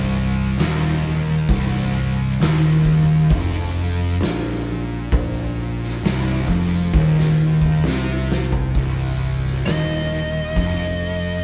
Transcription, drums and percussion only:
0.58 snare loud
0.58 open hi-hat medium
1.49 kick loud
1.49 open hi-hat medium
2.40 snare loud
2.40 open hi-hat medium
2.85 kick medium
3.30 kick loud
3.30 open hi-hat medium
4.21 snare loud
4.21 open hi-hat medium
5.12 kick loud
5.12 open hi-hat medium
5.83 snare soft
6.03 snare loud
6.03 open hi-hat medium
6.48 kick medium
6.93 kick loud
6.93 high tom medium
7.19 snare medium
7.62 kick medium
7.87 snare medium
8.32 snare loud
8.52 floor tom loud
8.75 kick loud
8.75 open hi-hat medium
9.46 snare soft
9.65 snare loud
9.65 open hi-hat medium
10.56 kick loud
10.56 open hi-hat medium

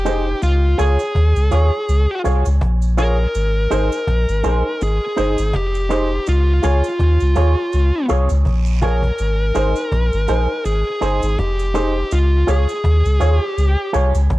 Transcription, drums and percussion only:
0.06 cabasa medium
0.42 cabasa medium
0.79 cabasa medium
0.99 cabasa medium
1.15 cajon bass loud
1.15 cajon slap loud
1.36 cabasa medium
1.51 cabasa medium
1.72 cajon slap soft
1.88 cajon slap soft
1.88 cabasa medium
2.24 cajon slap soft
2.24 cabasa medium
2.45 cajon slap soft
2.45 cabasa medium
2.61 cajon bass loud
2.61 cajon slap loud
2.82 cabasa medium
2.98 cabasa medium
3.34 cajon slap soft
3.34 cabasa medium
3.71 cabasa medium
3.92 cajon slap soft
3.92 cabasa medium
4.07 cajon bass loud
4.07 cajon slap loud
4.29 cabasa soft
4.44 cabasa medium
4.81 cabasa medium
5.17 cajon slap soft
5.17 cabasa medium
5.37 cajon slap soft
5.37 cabasa medium
5.53 cajon bass loud
5.53 cajon slap loud
5.75 cabasa medium
5.91 cabasa medium
6.26 cajon slap medium
6.26 cabasa medium
6.63 cabasa medium
6.84 cabasa medium
6.99 cajon bass loud
6.99 cajon slap loud
7.20 cabasa soft
7.36 cabasa medium
7.72 cajon slap soft
7.72 cabasa medium
8.08 cajon slap soft
8.08 cabasa medium
8.29 cabasa medium
8.45 cajon bass loud
8.45 cajon slap medium
8.45 long guiro medium
8.66 cabasa medium
8.82 cajon bass loud
8.82 cabasa medium
9.03 cajon bass loud
9.18 cajon slap medium
9.18 cabasa medium
9.55 cabasa medium
9.76 cabasa medium
9.92 cajon bass loud
9.92 cajon slap loud
10.12 cabasa medium
10.28 cabasa medium
10.65 cabasa medium
11.02 cabasa medium
11.22 cajon slap soft
11.22 cabasa medium
11.39 cajon bass loud
11.39 cajon slap loud
11.59 cabasa medium
11.75 cabasa medium
11.96 cajon slap soft
12.11 cajon slap medium
12.11 cabasa medium
12.48 cabasa medium
12.69 cajon slap soft
12.69 cabasa medium
12.84 cajon bass loud
12.84 cajon slap loud
13.05 cabasa medium
13.21 cabasa medium
13.41 cajon slap soft
13.57 cajon slap soft
13.57 cabasa medium
13.94 cabasa medium
14.15 cabasa medium
14.30 cajon bass loud
14.30 cajon slap loud

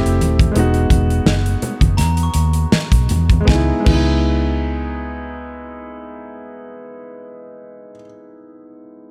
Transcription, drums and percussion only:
0.06 closed hi-hat medium
0.21 closed hi-hat medium
0.21 high conga medium
0.21 low conga medium
0.39 kick medium
0.39 closed hi-hat soft
0.39 high conga medium
0.56 closed hi-hat medium
0.56 muted conga soft
0.56 low conga medium
0.74 closed hi-hat soft
0.90 kick medium
0.90 closed hi-hat medium
0.90 muted conga soft
0.90 high conga soft
1.10 closed hi-hat medium
1.26 snare medium
1.26 muted conga soft
1.26 high conga medium
1.46 closed hi-hat soft
1.62 closed hi-hat medium
1.62 low conga medium
1.81 kick medium
1.81 closed hi-hat medium
1.81 high conga medium
1.98 snare soft
1.98 closed hi-hat medium
1.98 muted conga soft
2.17 closed hi-hat medium
2.34 closed hi-hat medium
2.34 muted conga soft
2.53 closed hi-hat soft
2.72 snare loud
2.72 high conga medium
2.92 kick medium
2.92 closed hi-hat medium
3.09 closed hi-hat medium
3.09 muted conga soft
3.09 high conga medium
3.09 low conga medium
3.30 kick medium
3.30 closed hi-hat soft
3.30 high conga medium
3.48 kick loud
3.48 snare medium
3.48 high conga medium
3.86 kick medium
3.86 crash medium
3.86 high conga medium

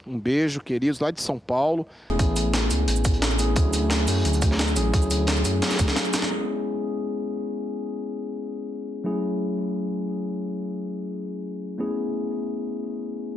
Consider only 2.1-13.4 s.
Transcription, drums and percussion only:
2.19 kick loud
2.19 closed hi-hat medium
2.36 closed hi-hat medium
2.36 shaker medium
2.54 snare loud
2.54 closed hi-hat medium
2.54 closed hi-hat loud
2.71 closed hi-hat medium
2.71 shaker medium
2.88 closed hi-hat medium
2.96 shaker soft
3.05 kick loud
3.05 closed hi-hat medium
3.05 shaker medium
3.14 closed hi-hat soft
3.22 snare loud
3.22 closed hi-hat medium
3.31 shaker soft
3.39 closed hi-hat medium
3.39 shaker medium
3.56 kick loud
3.56 closed hi-hat medium
3.73 closed hi-hat medium
3.73 shaker medium
3.90 snare loud
3.90 closed hi-hat medium
4.08 closed hi-hat loud
4.08 open hi-hat medium
4.08 shaker medium
4.25 closed hi-hat medium
4.34 closed hi-hat soft
4.34 shaker soft
4.42 kick loud
4.42 closed hi-hat medium
4.42 shaker medium
4.51 snare medium
4.59 snare loud
4.59 closed hi-hat medium
4.68 shaker soft
4.76 closed hi-hat medium
4.76 shaker medium
4.94 kick loud
4.94 closed hi-hat medium
5.02 shaker soft
5.11 closed hi-hat medium
5.11 shaker medium
5.27 snare loud
5.27 closed hi-hat medium
5.37 shaker soft
5.45 closed hi-hat medium
5.45 closed hi-hat loud
5.45 shaker medium
5.62 snare medium
5.62 closed hi-hat medium
5.66 snare medium
5.66 closed hi-hat medium
5.71 snare medium
5.71 closed hi-hat medium
5.71 shaker soft
5.75 snare loud
5.75 closed hi-hat medium
5.79 kick loud
5.79 closed hi-hat loud
5.79 closed hi-hat medium
5.79 shaker medium
5.88 snare medium
5.88 closed hi-hat soft
5.96 snare loud
5.96 snare medium
5.96 closed hi-hat medium
6.05 shaker soft
6.14 snare loud
6.14 snare medium
6.14 closed hi-hat medium
6.14 shaker medium
6.22 snare medium

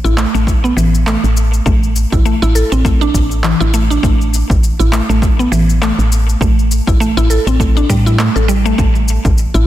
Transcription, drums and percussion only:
0.05 cabasa soft
0.18 clap medium
0.18 cabasa medium
0.35 cabasa soft
0.47 kick loud
0.47 cabasa soft
0.65 cabasa soft
0.78 cabasa medium
0.95 cabasa soft
1.07 clap medium
1.07 cabasa soft
1.24 cabasa soft
1.37 cabasa medium
1.54 cabasa soft
1.66 kick loud
1.66 cabasa soft
1.83 cabasa soft
1.96 cabasa medium
2.12 kick loud
2.12 cabasa soft
2.26 cabasa soft
2.43 cabasa soft
2.56 cabasa medium
2.72 cabasa soft
2.85 kick loud
2.85 cabasa soft
3.02 cabasa soft
3.14 kick medium
3.14 cabasa medium
3.31 cabasa soft
3.44 clap medium
3.44 cabasa soft
3.61 cabasa soft
3.74 cabasa medium
3.91 cabasa soft
4.03 kick loud
4.03 cabasa soft
4.21 cabasa soft
4.34 cabasa medium
4.50 kick loud
4.50 cabasa soft
4.64 cabasa soft
4.80 cabasa soft
4.93 clap medium
4.93 cabasa medium
5.10 cabasa soft
5.22 kick loud
5.22 cabasa soft
5.40 cabasa soft
5.53 cabasa medium
5.70 cabasa soft
5.82 clap medium
5.82 cabasa soft
5.99 cabasa soft
6.12 cabasa medium
6.29 cabasa soft
6.41 kick loud
6.41 cabasa soft
6.59 cabasa soft
6.71 cabasa medium
6.87 kick loud
6.87 cabasa soft
7.01 cabasa soft
7.18 cabasa soft
7.31 cabasa medium
7.47 cabasa soft
7.60 kick loud
7.60 cabasa soft
7.77 cabasa soft
7.89 kick medium
7.89 cabasa medium
8.07 cabasa soft
8.19 clap medium
8.19 cabasa soft
8.36 cabasa soft
8.49 cabasa medium
8.66 cabasa soft
8.78 kick loud
8.78 cabasa soft
8.95 cabasa soft
9.08 cabasa medium
9.25 kick loud
9.25 cabasa soft
9.38 cabasa soft
9.55 cabasa soft

